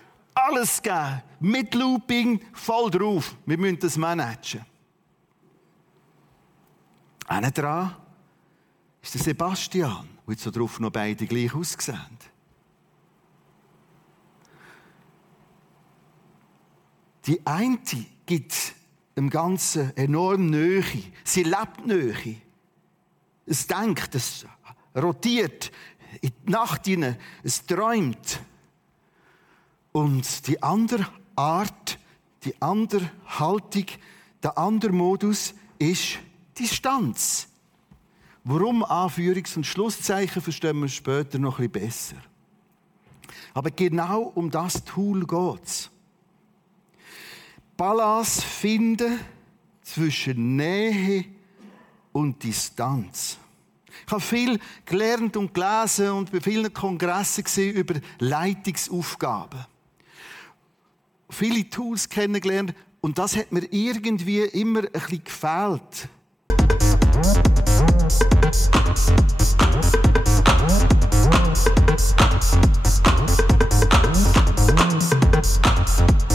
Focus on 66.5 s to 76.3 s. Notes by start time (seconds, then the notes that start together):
66.59 G#2, kick, closed hi-hat
66.70 F1 F2, cross-stick, closed hi-hat
66.80 F1 G#2, open hi-hat
66.91 F1 F2, closed hi-hat
67.02 D#2, kick, closed hi-hat
67.13 F1 F3, closed hi-hat
67.23 F1 G#3, open hi-hat
67.35 F1 F2, closed hi-hat
67.45 kick, closed hi-hat
67.56 F1 F2, closed hi-hat
67.67 F1 G#2, open hi-hat
67.78 F1 F3, closed hi-hat
67.88 kick, closed hi-hat
67.99 F1 D#3, closed hi-hat
68.10 F1, open hi-hat
68.21 F1, cross-stick, closed hi-hat
68.31 F2, kick, closed hi-hat
68.43 F1 D#3, cross-stick, closed hi-hat
68.53 F1, open hi-hat
68.64 F1, closed hi-hat
68.75 G#2, kick, clap, closed hi-hat
68.86 F1 F2, closed hi-hat
68.96 F1, open hi-hat
69.07 F1 F2, closed hi-hat
69.18 kick, closed hi-hat
69.29 F1, closed hi-hat
69.39 F1 G#2, open hi-hat
69.50 F1, closed hi-hat
69.61 D#2, kick, clap, closed hi-hat
69.72 F1 F3, closed hi-hat
69.83 F1 F2, open hi-hat
69.94 F1, cross-stick, closed hi-hat
70.04 G#2, kick, closed hi-hat
70.15 F1 F2, cross-stick, closed hi-hat
70.26 F1 G#2, open hi-hat
70.37 F1 F2, closed hi-hat
70.47 D#2, kick, clap, closed hi-hat
70.58 F1 F3, closed hi-hat
70.69 F1 G#3, open hi-hat
70.80 F1 F2, closed hi-hat
70.90 kick, closed hi-hat
71.01 F1 F2, closed hi-hat
71.12 F1 G#2, open hi-hat
71.23 F1 F3, closed hi-hat
71.34 kick, clap, closed hi-hat
71.45 F1 D#3, closed hi-hat
71.55 F1, open hi-hat
71.66 F1, cross-stick, closed hi-hat
71.77 F2, kick, closed hi-hat
71.88 F1 D#3, cross-stick, closed hi-hat
71.98 F1, open hi-hat
72.09 F1, closed hi-hat
72.20 G#2, kick, clap, closed hi-hat
72.31 F1 F2, closed hi-hat
72.41 F1, open hi-hat
72.53 F1 F2, closed hi-hat
72.63 kick, closed hi-hat
72.74 F1, closed hi-hat
72.85 F1 G#2, open hi-hat
72.96 F1, closed hi-hat
73.06 D#2, kick, clap, closed hi-hat
73.17 F1 F3, closed hi-hat
73.28 F1 F2, open hi-hat
73.39 F1, cross-stick, closed hi-hat
73.49 G#2, kick, closed hi-hat
73.60 F1 F2, cross-stick, closed hi-hat
73.71 F1 G#2, open hi-hat
73.82 F1 F2, cross-stick, closed hi-hat
73.93 D#2, kick, clap, closed hi-hat
74.04 F1 F3, cross-stick, closed hi-hat
74.14 F1 G#3, open hi-hat
74.25 F1 F2, open hi-hat
74.36 kick, clap, closed hi-hat
74.47 F1 F2, closed hi-hat
74.57 F1 G#2, open hi-hat
74.68 F1 F3, cross-stick, closed hi-hat
74.79 clap, closed hi-hat
74.90 D#3, closed hi-hat
75.01 open hi-hat, high tom
75.12 cross-stick, closed hi-hat, mid tom
75.22 F2, kick, closed hi-hat
75.33 F1 D#3, cross-stick, closed hi-hat
75.44 F1, open hi-hat
75.55 F1, closed hi-hat
75.65 G#2, kick, clap, closed hi-hat
75.76 F1 F2, closed hi-hat
75.87 F1, open hi-hat
75.98 F1 F2, closed hi-hat
76.08 kick, closed hi-hat
76.20 F1, closed hi-hat
76.30 F1 G#2, open hi-hat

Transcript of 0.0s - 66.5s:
alles geben, mit Looping, voll drauf, wir müssen das managen. Einer dran ist der Sebastian, wo jetzt so drauf noch beide gleich aussehen. Die eine gibt im Ganzen enorm Nähe. Sie lebt Nähe. Es denkt, es rotiert in die Nacht hinein, es träumt. Und die andere Art, die andere Haltung, der andere Modus ist Distanz. Warum Anführungs- und Schlusszeichen verstehen wir später noch ein bisschen besser. Aber genau um das Tool geht's. Balance finden zwischen Nähe und Distanz. Ich habe viel gelernt und gelesen und bei vielen Kongressen gesehen über Leitungsaufgaben. Viele Tools kennengelernt und das hat mir irgendwie immer ein bisschen gefehlt.